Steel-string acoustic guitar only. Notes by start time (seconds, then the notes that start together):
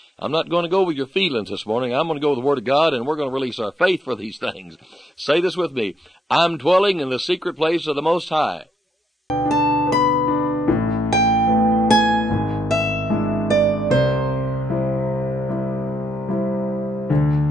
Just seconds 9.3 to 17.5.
Already playing: G5
9.51 A5
9.92 B5
11.13 G5
11.90 G#5
12.71 E5
13.50 D5
13.91 C5